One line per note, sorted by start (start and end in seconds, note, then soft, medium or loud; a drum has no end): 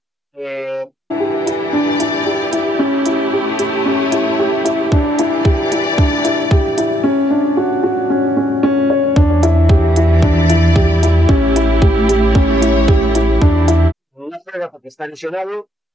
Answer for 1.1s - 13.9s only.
1.10 2.79 E3 medium
1.10 1.73 D4 medium
1.10 1.46 E4 medium
1.10 7.04 E4 medium
1.20 1.45 G4 medium
1.29 7.04 G4 medium
1.46 1.72 E4 medium
1.46 closed hi-hat medium
1.64 2.80 D5 medium
1.73 1.88 D4 medium
2.00 2.15 E4 medium
2.00 closed hi-hat medium
2.26 2.52 G4 medium
2.53 2.78 E4 medium
2.53 closed hi-hat medium
2.79 4.92 A3 medium
2.79 3.05 C#4 medium
3.06 3.31 E4 medium
3.06 closed hi-hat medium
3.33 3.58 G4 medium
3.59 3.84 G4 medium
3.59 closed hi-hat medium
3.74 4.92 C#5 medium
3.86 4.01 C#4 medium
4.12 4.27 E4 medium
4.12 closed hi-hat medium
4.39 4.54 G4 medium
4.65 4.90 E4 medium
4.65 closed hi-hat medium
4.92 7.04 E3 medium
4.92 5.18 D4 medium
4.92 kick loud
5.19 5.44 E4 medium
5.19 7.04 D5 medium
5.19 closed hi-hat medium
5.45 5.70 G4 medium
5.45 kick loud
5.72 5.97 E4 medium
5.72 closed hi-hat medium
5.97 6.13 D4 medium
5.97 kick loud
6.25 6.40 E4 medium
6.25 closed hi-hat medium
6.51 6.77 G4 medium
6.51 kick loud
6.78 7.03 E4 medium
6.78 closed hi-hat medium
7.04 7.29 C#4 medium
7.30 7.56 D4 medium
7.57 7.82 F#4 medium
7.83 8.09 F#4 medium
8.10 8.25 C#4 medium
8.37 8.52 C#4 medium
8.63 8.89 C#4 loud
8.90 9.15 C#5 medium
9.16 11.26 E2 medium
9.16 11.30 E3 medium
9.16 9.42 D4 loud
9.16 kick loud
9.43 9.68 E4 loud
9.43 closed hi-hat medium
9.60 13.92 E4 medium
9.69 9.95 G4 medium
9.69 kick loud
9.96 10.22 E4 medium
9.96 closed hi-hat medium
10.13 13.92 G4 medium
10.13 11.29 D5 medium
10.22 10.38 D4 medium
10.22 kick loud
10.50 10.65 E4 medium
10.50 closed hi-hat medium
10.76 11.01 G4 medium
10.76 kick loud
11.03 11.28 E4 medium
11.03 closed hi-hat medium
11.29 13.39 A1 medium
11.29 13.41 A3 medium
11.29 11.54 C#4 loud
11.29 kick loud
11.56 11.81 E4 medium
11.56 closed hi-hat medium
11.82 12.07 G4 medium
11.82 kick loud
12.09 12.34 G4 medium
12.09 closed hi-hat medium
12.23 13.41 C#5 medium
12.35 12.50 C#4 medium
12.35 kick loud
12.62 12.77 E4 medium
12.62 closed hi-hat medium
12.88 13.04 G4 medium
12.88 kick loud
13.15 13.40 E4 medium
13.15 closed hi-hat medium
13.41 13.92 E2 medium
13.41 13.92 E3 medium
13.41 13.67 D4 loud
13.41 kick loud
13.68 13.92 E4 medium
13.68 closed hi-hat medium